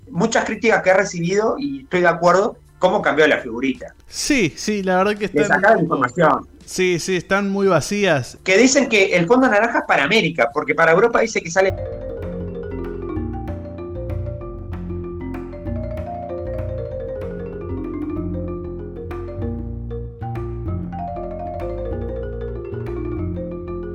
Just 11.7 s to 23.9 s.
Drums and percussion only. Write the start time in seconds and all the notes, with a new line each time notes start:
11.78 djembe slap
12.09 djembe tone
12.22 djembe slap
12.40 djembe bass
12.70 djembe tone
12.84 djembe slap
13.16 djembe slap, djembe bass
13.33 djembe tone
13.48 djembe slap
13.96 djembe tone
14.10 djembe slap, djembe bass
14.27 djembe slap
14.58 djembe tone
14.73 djembe slap
14.89 djembe bass
15.20 djembe tone
15.34 djembe slap
15.66 djembe bass
15.83 djembe slap, djembe tone
15.97 djembe slap
16.29 djembe slap
16.45 djembe tone
16.58 djembe slap, djembe bass
17.07 djembe slap, djembe tone
17.21 djembe slap
17.38 djembe bass
17.53 djembe bass
17.71 djembe bass
17.84 djembe slap
18.02 djembe slap
18.17 djembe bass
18.34 djembe tone
18.96 djembe tone
19.11 djembe slap
19.29 djembe slap
19.42 djembe bass
19.59 djembe slap, djembe tone
19.91 djembe slap
20.04 djembe slap
20.21 djembe tone
20.35 djembe slap
20.66 djembe bass
20.83 djembe tone
21.46 djembe tone
21.60 djembe slap
21.77 djembe slap
21.91 djembe bass
22.08 djembe slap, djembe tone
22.40 djembe slap
22.55 djembe slap
22.73 djembe tone
22.86 djembe slap
23.17 djembe bass
23.34 djembe tone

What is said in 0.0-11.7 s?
Muchas críticas que he recibido y estoy de acuerdo, cómo cambió la figurita. Sí, sí, la verdad que está. De sacar información. Sí, sí, están muy vacías. Que dicen que el fondo naranja es para América, porque para Europa dice que sale